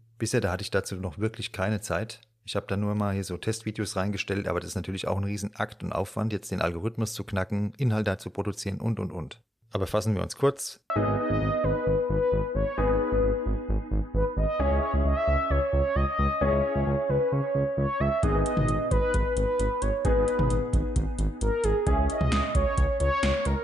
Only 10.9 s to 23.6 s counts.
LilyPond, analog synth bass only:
\new Staff \with { instrumentName = "Analog synth bass" } { \clef bass \time 4/4 \key gis \minor \tempo 4 = 132 gis,,16 gis,,16 r16 gis,,16 gis,,16 r16 gis,,16 r16 gis,,16 r16 gis,,16 r16 gis,,16 r16 gis,,16 r16 | gis,,16 gis,,16 r16 gis,,16 gis,,16 r16 gis,,16 r16 gis,,16 r16 gis,,16 r16 gis,,16 r16 gis,,16 r16 | cis,16 cis,16 r16 cis,16 cis,16 r16 cis,16 r16 cis,16 r16 cis,16 r16 cis,16 r16 cis,16 r16 | cis,16 cis,16 r16 cis,16 cis,16 r16 cis,16 r16 cis,16 r16 cis,16 r16 cis,16 r16 cis,16 r16 |
gis,,16 gis,,16 r16 gis,,16 gis,,16 r16 gis,,16 r16 gis,,16 r16 gis,,16 r16 gis,,16 r16 gis,,16 r16 | gis,,16 gis,,16 r16 gis,,16 gis,,16 r16 gis,,16 r16 gis,,16 r16 gis,,16 r16 gis,,16 r16 gis,,16 r16 | cis,16 cis,16 r16 cis,16 cis,16 r16 cis,16 r16 cis,16 r16 cis,16 r16 cis,16 r16 cis,16 r16 | }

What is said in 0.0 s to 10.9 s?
Bisher da hatte ich dazu noch wirklich keine Zeit. Ich habe da nur mal hier so Testvideos reingestellt, aber das ist natürlich auch ein Riesenakt und Aufwand, jetzt den Algorithmus zu knacken, Inhalte zu produzieren und, und, und. Aber fassen wir uns kurz.